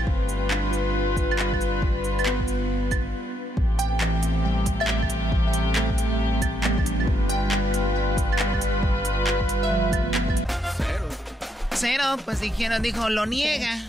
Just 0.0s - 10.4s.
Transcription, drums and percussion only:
0.07 kick loud
0.29 shaker medium
0.51 clap medium
0.73 shaker soft
1.17 kick loud
1.17 shaker medium
1.31 claves medium
1.39 clap loud
1.53 kick medium
1.53 claves soft
1.61 shaker medium
1.82 kick loud
2.04 shaker medium
2.19 claves medium
2.19 shaker soft
2.26 clap medium
2.40 kick medium
2.48 shaker medium
2.91 kick loud
2.91 claves medium
2.91 shaker medium
3.57 kick loud
3.79 open hi-hat medium
3.79 shaker medium
4.01 clap loud
4.23 open hi-hat medium
4.23 shaker medium
4.66 kick loud
4.66 open hi-hat medium
4.66 shaker medium
4.80 claves medium
4.88 clap loud
5.02 kick medium
5.02 claves soft
5.10 open hi-hat medium
5.10 shaker medium
5.32 kick loud
5.54 open hi-hat medium
5.54 shaker medium
5.76 clap loud
5.90 kick medium
5.98 open hi-hat medium
5.98 shaker medium
6.42 kick loud
6.42 open hi-hat medium
6.42 claves medium
6.42 shaker medium
6.64 clap loud
6.78 kick loud
6.78 claves soft
6.86 open hi-hat medium
6.86 shaker medium
7.00 claves soft
7.07 kick loud
7.30 open hi-hat medium
7.30 shaker medium
7.51 clap loud
7.74 open hi-hat medium
7.74 shaker medium
8.17 kick loud
8.17 open hi-hat medium
8.17 shaker medium
8.32 claves medium
8.39 clap loud
8.53 kick medium
8.53 claves soft
8.62 open hi-hat medium
8.62 shaker medium
8.83 kick loud
9.05 open hi-hat medium
9.05 shaker medium
9.27 clap loud
9.41 kick medium
9.49 open hi-hat medium
9.49 shaker medium
9.92 kick loud
9.92 open hi-hat medium
9.92 claves medium
9.92 shaker medium
10.14 clap loud
10.29 kick loud
10.29 claves soft
10.37 open hi-hat medium
10.37 shaker medium

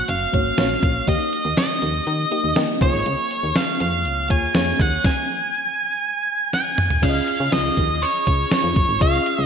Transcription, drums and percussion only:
0.09 closed hi-hat medium
0.34 kick medium
0.34 closed hi-hat medium
0.58 snare loud
0.58 closed hi-hat medium
0.83 kick loud
0.83 closed hi-hat medium
1.08 kick medium
1.08 closed hi-hat medium
1.33 closed hi-hat medium
1.57 snare loud
1.57 closed hi-hat medium
1.82 closed hi-hat medium
2.07 closed hi-hat medium
2.32 closed hi-hat medium
2.56 snare loud
2.56 closed hi-hat medium
2.81 kick loud
2.81 closed hi-hat medium
3.06 closed hi-hat medium
3.31 closed hi-hat medium
3.56 snare loud
3.56 closed hi-hat medium
3.80 closed hi-hat medium
4.05 closed hi-hat medium
4.30 kick medium
4.30 closed hi-hat medium
4.55 snare loud
4.55 closed hi-hat medium
4.79 kick loud
4.79 closed hi-hat medium
5.04 kick loud
5.04 snare medium
6.53 snare medium
6.78 mid tom medium
6.90 floor tom medium
7.03 kick medium
7.03 closed hi-hat medium
7.03 crash medium
7.28 closed hi-hat medium
7.52 snare loud
7.52 closed hi-hat medium
7.52 tambourine medium
7.77 kick medium
7.77 closed hi-hat medium
8.02 closed hi-hat medium
8.27 kick medium
8.27 closed hi-hat medium
8.51 snare loud
8.51 closed hi-hat medium
8.51 tambourine medium
8.76 kick loud
8.76 closed hi-hat medium
9.01 kick loud
9.01 closed hi-hat medium
9.26 closed hi-hat medium

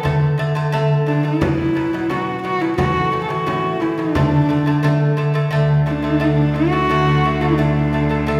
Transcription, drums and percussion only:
0.05 frame drum medium
0.40 frame drum soft
0.73 frame drum medium
1.08 frame drum soft
1.42 frame drum medium
2.10 frame drum medium
2.44 frame drum soft
2.78 frame drum medium
3.13 frame drum soft
3.47 frame drum medium
3.82 frame drum soft
4.15 frame drum medium
4.84 frame drum medium
5.18 frame drum soft

